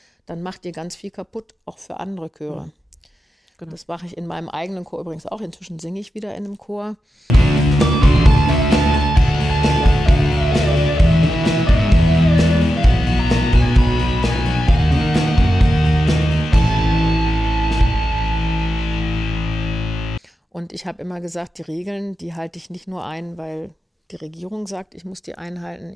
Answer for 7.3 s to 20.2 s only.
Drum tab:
CC |----------------|x---------------|----------------|----------------|
HH |o-o-o-o-o-o-o-o-|--o-o-o-o-o-o-o-|o-o-o-o-o-o-o-o-|o-o-o-o-o-o-o-o-|
SD |---oo-------o---|----o-------o---|----o-------o---|----o-------o---|
BD |o-----o-o-------|o-----o-o-------|o-----o-o-------|o-----o-o-------|

CC |----------------|x---------------|----------------|
HH |o-o-o-o-o-o-o-o-|----------------|----------------|
SD |----o-------o---|----------o-----|----------------|
BD |o-----o-o-------|o----------o----|----------------|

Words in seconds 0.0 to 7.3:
dann macht ihr ganz viel kaputt, auch für andere Chöre. Genau. Das mache ich in meinem eigenen Chor übrigens auch. Inzwischen singe ich wieder in einem Chor.